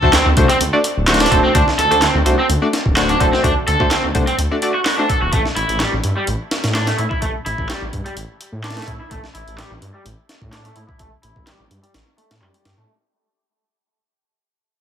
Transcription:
Already playing: overdriven electric guitar A4
0.02 detuned saw bass D2, synth stab A3 D4 F#4 C5, kick
0.13 overdriven electric guitar C4, snare, clap, closed hi-hat
0.26 detuned saw bass D2
0.37 detuned saw bass C2, synth stab A3 D4 F#4 C5, kick, closed hi-hat
0.49 overdriven electric guitar C4, closed hi-hat
0.61 detuned saw bass D2, closed hi-hat
0.73 synth stab A3 D4 F#4 D5
0.84 closed hi-hat
0.97 detuned saw bass D1
1.08 synth stab A3 D4 F#4 C5, overdriven electric guitar F#4, snare, clap, closed hi-hat
1.14 snare, closed hi-hat
1.20 overdriven electric guitar D4, snare, closed hi-hat
1.26 snare, closed hi-hat
1.31 detuned saw bass D1, synth stab A3 D4 F#4 C5, overdriven electric guitar A4, kick, closed hi-hat
1.44 overdriven electric guitar C4
1.55 detuned saw bass D2, synth stab A3 D4 F#4 C5, overdriven electric guitar D4, kick, closed hi-hat
1.68 snare
1.79 detuned saw bass D2, overdriven electric guitar A4, closed hi-hat
1.91 detuned saw bass D2, synth stab A3 D4 F#4 C5, closed hi-hat
2.02 overdriven electric guitar C4, snare, clap, closed hi-hat
2.15 detuned saw bass D2
2.25 detuned saw bass C2, synth stab A3 D4 F#4 C5, closed hi-hat
2.39 overdriven electric guitar C4
2.49 detuned saw bass D2, closed hi-hat
2.62 synth stab A3 D4 F#4 D5
2.73 snare, closed hi-hat
2.85 detuned saw bass D1, kick
2.96 synth stab A3 D4 F#4 C5, overdriven electric guitar F#4, snare, clap, closed hi-hat
3.09 overdriven electric guitar D4, closed hi-hat
3.20 detuned saw bass D1, synth stab A3 D4 F#4 C5, overdriven electric guitar A4, kick, closed hi-hat
3.33 overdriven electric guitar C4, snare
3.44 detuned saw bass D2, synth stab A3 D4 F#4 C5, overdriven electric guitar D4, kick, closed hi-hat
3.67 detuned saw bass D2, overdriven electric guitar A4, closed hi-hat
3.80 detuned saw bass D2, synth stab A3 D4 F#4 C5, kick
3.91 overdriven electric guitar C4, snare, clap, closed hi-hat
4.04 detuned saw bass D2
4.14 detuned saw bass C2, synth stab A3 D4 F#4 C5, kick, closed hi-hat
4.27 overdriven electric guitar C4, closed hi-hat
4.38 detuned saw bass D2, closed hi-hat
4.51 synth stab A3 D4 F#4 D5
4.62 synth stab A3 D4 F#4 D5, closed hi-hat
4.74 overdriven electric guitar F#4
4.85 overdriven electric guitar F#4, snare, clap, open hi-hat
4.98 synth stab A3 D4 F#4 C5, overdriven electric guitar D4
5.09 overdriven electric guitar A4, kick, closed hi-hat
5.22 detuned saw bass D1, overdriven electric guitar F#4
5.33 detuned saw bass A1, overdriven electric guitar A3, kick, closed hi-hat
5.46 snare
5.56 detuned saw bass A1, overdriven electric guitar E4, closed hi-hat
5.69 detuned saw bass A1, closed hi-hat
5.80 overdriven electric guitar G3, snare, clap, closed hi-hat
5.93 detuned saw bass A1
6.04 detuned saw bass G2, closed hi-hat
6.17 overdriven electric guitar G3
6.27 detuned saw bass A1, closed hi-hat
6.51 snare, closed hi-hat
6.64 detuned saw bass A2, snare, closed hi-hat
6.75 overdriven electric guitar D4, snare, clap, closed hi-hat
6.87 overdriven electric guitar A3, snare, closed hi-hat
6.98 detuned saw bass A2, overdriven electric guitar E4, closed hi-hat
7.10 overdriven electric guitar E4, kick
7.22 detuned saw bass A1, overdriven electric guitar A3, kick, closed hi-hat
7.46 detuned saw bass A1, overdriven electric guitar E4, closed hi-hat
7.58 detuned saw bass A1, kick
7.69 overdriven electric guitar G3, snare, clap, closed hi-hat
7.82 detuned saw bass A1
7.93 detuned saw bass G2, kick, closed hi-hat
8.06 overdriven electric guitar G3, closed hi-hat
8.17 detuned saw bass A1, closed hi-hat
8.41 closed hi-hat
8.52 detuned saw bass A2
8.64 overdriven electric guitar D4, snare, clap, closed hi-hat
8.70 snare, closed hi-hat
8.77 overdriven electric guitar A3, snare, closed hi-hat
8.82 snare, closed hi-hat
8.87 detuned saw bass A2, overdriven electric guitar E4, kick, closed hi-hat
9.00 overdriven electric guitar E4
9.11 detuned saw bass A1, overdriven electric guitar A3, kick, closed hi-hat
9.24 snare
9.35 detuned saw bass A1, overdriven electric guitar E4, closed hi-hat
9.47 detuned saw bass A1, closed hi-hat
9.58 overdriven electric guitar G3, snare, clap, closed hi-hat
9.71 detuned saw bass A1
9.82 detuned saw bass G2, closed hi-hat
9.94 overdriven electric guitar G3
10.05 detuned saw bass A1, closed hi-hat
10.29 snare, closed hi-hat
10.41 detuned saw bass A2, kick
10.52 overdriven electric guitar D4, snare, clap, closed hi-hat
10.64 overdriven electric guitar A3, closed hi-hat
10.76 detuned saw bass A2, overdriven electric guitar E4, closed hi-hat
10.89 overdriven electric guitar E4, kick
10.99 detuned saw bass A1, overdriven electric guitar A3, kick, closed hi-hat
11.23 detuned saw bass A1, overdriven electric guitar E4, closed hi-hat
11.36 detuned saw bass A1, kick
11.47 overdriven electric guitar G3, snare, clap, closed hi-hat
11.60 detuned saw bass A1
11.71 detuned saw bass G2, closed hi-hat
11.83 overdriven electric guitar G3, closed hi-hat
11.94 detuned saw bass A1, snare, closed hi-hat
12.18 overdriven electric guitar A3, closed hi-hat
12.31 detuned saw bass A2, snare, closed hi-hat
12.41 detuned saw bass F#2, overdriven electric guitar G3, clap
12.54 overdriven electric guitar G3, closed hi-hat
12.65 detuned saw bass G2, overdriven electric guitar G4, snare, closed hi-hat
12.78 detuned saw bass A2, overdriven electric guitar A3

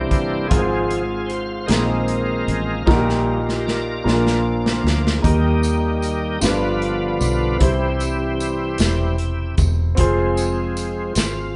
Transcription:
Already playing: fingered electric bass C2, grand piano C3 C4 E4 G4 A#4, tonewheel organ E3 G3 A#3 D4
0.09 fingered electric bass G1, tonewheel organ C5, kick, closed hi-hat
0.48 fingered electric bass G#1, grand piano G#2 C4 F4 G#4, tonewheel organ F3 G#3 C4 F4 G#4, kick, closed hi-hat
0.52 grand piano A#4
0.58 grand piano C5
0.91 closed hi-hat
1.26 tonewheel organ C5, closed hi-hat
1.61 tonewheel organ C5
1.66 fingered electric bass A#1, tonewheel organ D#3 G#3 C4 F4 A#4, grand piano A#3 C4 D#4, closed hi-hat
1.70 grand piano G#4 A#4, snare
2.08 closed hi-hat
2.48 fingered electric bass A1, closed hi-hat
2.86 fingered electric bass A#1, grand piano A#2 A#3 D#4 F#4 A#4, tonewheel organ D#3 G3 A#3, kick, snare
2.94 grand piano G4
3.09 snare
3.49 snare
3.58 tonewheel organ G4
3.67 tonewheel organ A#3 F4 D5, snare
4.04 fingered electric bass A#1, grand piano A#2 A#3 D4 F4 G#4, tonewheel organ F3 A#3, snare
4.13 grand piano A#4
4.27 snare
4.66 snare
4.84 fingered electric bass D2, snare
5.07 snare
5.18 tonewheel organ G#4
5.22 fingered electric bass D#2, grand piano D#3 A#3 D#4 G4 A#4, tonewheel organ D#3 G3 A#3 D#4 G4, kick, closed hi-hat
5.63 closed hi-hat, tambourine
6.02 closed hi-hat, tambourine
6.41 fingered electric bass G1, grand piano G2 D4 F4 G4 B4, tonewheel organ D3 F3 B3 D4 F4 B4, snare, closed hi-hat, tambourine
6.82 closed hi-hat
7.21 fingered electric bass B1, closed hi-hat, tambourine
7.58 fingered electric bass C2, grand piano C3 C4 E4 G4, tonewheel organ E3, kick, closed hi-hat
7.62 tonewheel organ G3 C4 E4 G4, grand piano C5
8.00 closed hi-hat, tambourine
8.40 closed hi-hat, tambourine
8.78 fingered electric bass E1, tonewheel organ E3 G3, snare, closed hi-hat, tambourine
8.82 tonewheel organ C4
9.18 closed hi-hat
9.58 fingered electric bass E1, kick, closed hi-hat, tambourine
9.95 fingered electric bass F1, tonewheel organ F3 G#3, grand piano C4 F4 G#4, kick, closed hi-hat
9.99 tonewheel organ C4, grand piano C5
10.37 closed hi-hat, tambourine
10.77 closed hi-hat, tambourine
11.15 fingered electric bass G#1, tonewheel organ F4, snare, closed hi-hat, tambourine

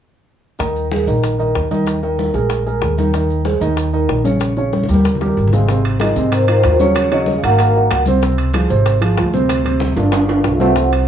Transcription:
0.59 upright bass D#2, grand piano D#3 D#4 D#5, high bongo, high conga, maracas
0.76 high conga, maracas
0.91 grand piano G#3 G#4 A#4, high bongo, high conga, maracas
1.07 upright bass A#1, grand piano D#3 D#4 D#5, high conga, maracas
1.23 high bongo, high conga, maracas
1.39 grand piano D#3 D#4 D#5, high conga, maracas
1.55 upright bass D#2, high bongo, low bongo, high conga, maracas
1.71 grand piano D#3 D#4 D#5, high conga, maracas
1.87 high bongo, maracas
2.03 grand piano D#3 D#4 D#5, high bongo, high conga, maracas
2.19 high bongo, high conga, maracas
2.34 upright bass A#1, grand piano G#3 G#4 A#4, high bongo, maracas
2.50 high bongo, high conga, maracas
2.66 grand piano G#3 G#4 A#4, high conga, maracas
2.82 upright bass D#2, high bongo, low bongo, high conga, maracas
2.98 grand piano D#3 D#4 D#5, high bongo, high conga, maracas
3.14 grand piano D#3 D#4 D#5, high bongo, maracas
3.30 high conga, maracas
3.45 grand piano G#3 G#4 C5, high bongo, high conga, maracas
3.61 upright bass D#2, grand piano D#3 D#4 D#5, high conga, maracas
3.77 high bongo, high conga, maracas
3.93 grand piano D#3 D#4 D#5, high conga, maracas
4.09 upright bass A#1, high bongo, low bongo, high conga, maracas
4.25 grand piano C#3 C#4 C#5, high conga, maracas
4.40 high bongo, high conga, maracas
4.56 grand piano C#3 C#4 C#5, high bongo, high conga, maracas
4.73 high bongo, high conga, maracas
4.84 high conga
4.89 upright bass D#2, grand piano G3 G4 A#4, high bongo, maracas
4.94 high conga
5.04 high bongo, low conga, maracas
5.15 low conga
5.21 grand piano G3 G4 A#4, high bongo, maracas
5.26 low conga
5.37 upright bass G#1, maracas
5.47 low conga
5.52 grand piano C3 C4 C5, trombone G#3, vibraphone F5, low bongo, maracas
5.58 low conga
5.68 grand piano C3 C4 C5, high bongo, high conga, maracas
5.84 high conga, high timbale, maracas
6.00 grand piano D#3 D#4 F4, trombone G#3, vibraphone D#5, high bongo, high conga, high timbale, maracas
6.16 upright bass G#2, grand piano C3 C4 C5, high conga, maracas
6.32 trombone D#3, vibraphone C5, high bongo, high conga, high timbale, maracas
6.47 grand piano D#3 D#4 F4, trombone D#3, vibraphone C5, high conga, high timbale, maracas
6.63 upright bass D#2, high bongo, low bongo, high conga, high timbale, low timbale, maracas
6.79 grand piano C#3 C#4 C#5, trombone F#3, vibraphone C#5, high conga, maracas
6.95 high bongo, high conga, high timbale, maracas
7.11 grand piano C#3 C#4 C#5, trombone F#3, vibraphone D#5, high bongo, high conga, high timbale, maracas
7.26 high bongo, high conga, maracas
7.37 trombone G#3, vibraphone F5
7.43 upright bass G#1, grand piano D#3 D#4 F#4, trombone A#3, vibraphone F#5, high bongo, high timbale, maracas
7.58 high bongo, high conga, high timbale, maracas
7.75 grand piano D#3 D#4 F#4, high conga, maracas
7.90 upright bass C#2, high bongo, low bongo, high conga, high timbale, maracas
8.06 grand piano C3 C4 C5, high bongo, high conga, maracas
8.22 grand piano C3 C4 C5, high bongo, high conga, maracas
8.38 high conga, high timbale, maracas
8.54 grand piano F3 F4 G#4, high bongo, high conga, high timbale, maracas
8.70 upright bass G#1, grand piano C3 C4 C5, high conga, maracas
8.86 high bongo, high conga, high timbale, maracas
9.01 grand piano F3 F4 G#4, high conga, high timbale, maracas
9.17 upright bass D2, high bongo, low bongo, high conga, high timbale, low timbale, maracas
9.34 grand piano C3 C4 C5, high conga, maracas
9.49 high bongo, high conga, high timbale, maracas
9.65 grand piano C3 C4 C5, high bongo, high conga, high timbale, maracas
9.80 high bongo, high conga, maracas
9.97 upright bass G1, grand piano D3 D4 F4, high bongo, high timbale, maracas
10.12 high bongo, high conga, high timbale, maracas
10.28 grand piano D3 D4 F4, high conga, high timbale, maracas
10.44 upright bass C2, high bongo, low bongo, high conga, low timbale, maracas
10.53 trombone A3, vibraphone F5
10.60 grand piano C3 C4 C5, trombone A3, vibraphone F#5, high bongo, high conga, low timbale, maracas
10.76 grand piano C3 C4 C5, high bongo, high conga, maracas
10.92 high conga, high timbale, maracas

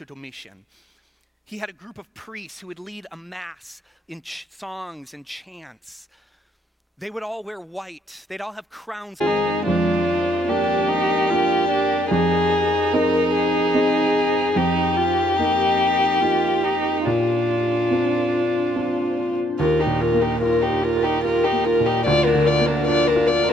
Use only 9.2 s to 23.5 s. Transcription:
Already playing: upright piano F2 C4 D#4 G#4, ambient pad D#3 G#3 C5, violin G#4
9.27 viola D#4
9.66 upright piano F2, viola D4, violin F4, ambient pad G4 A#4 D5
10.48 upright piano A#3 D4 G4, viola D4, violin G4
10.89 viola D#4
11.30 upright piano A#3 D4 G4, viola F4
11.70 viola D4
12.11 upright piano F2, ambient pad D#4 G#4 C5, viola D#4, violin G#4
12.93 upright piano C4 D#4 G#4, violin A#4
13.35 violin G#4
13.74 upright piano C4 D#4 G#4
14.56 upright piano F2, viola D#4, violin G4, ambient pad G4 A#4
14.97 viola F4
15.39 upright piano A#3 D#4 G4, viola D#4
16.21 upright piano A#3 D#4 G4, viola F4
16.64 viola D#4
17.06 upright piano A#2, viola D4, ambient pad D4 F4 C5, violin F4
17.91 upright piano C4 D4 F4
18.76 upright piano C4 D4 F4
19.59 upright piano D#2, ambient pad D#4 F4 A#4, viola F4, violin A#4
19.80 viola D#4, violin G4
19.86 upright piano A#2
20.01 viola F4, violin A#4
20.14 upright piano A#3
20.21 viola D#4, violin G4
20.41 upright piano F4, viola F4, violin A#4
20.62 viola D#4, violin G4
20.69 upright piano G4
20.83 viola F4, violin A#4
20.97 upright piano A#4
21.03 viola D#4, violin G4
21.24 viola F4, upright piano G4, violin A#4
21.43 viola D#4, violin G4
21.52 upright piano A#3
21.64 viola F4, violin A#4
21.80 upright piano A#2
21.86 viola D#4, violin G4
22.06 upright piano D2, ambient pad D4, viola F4, violin D5
22.24 viola D4, violin A#4
22.34 upright piano D3
22.46 viola F4, violin D5
22.61 upright piano A#3
22.66 viola D4, violin A#4
22.87 upright piano D4, viola F4, violin D5
23.07 viola D4, violin A#4
23.16 upright piano F4
23.27 viola F4, violin D5
23.43 upright piano A#4
23.49 viola D4, violin A#4

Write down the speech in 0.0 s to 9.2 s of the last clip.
Domitian. He had a group of priests who would lead a mass in ch- songs and chants. They would all wear white. They'd all have crowns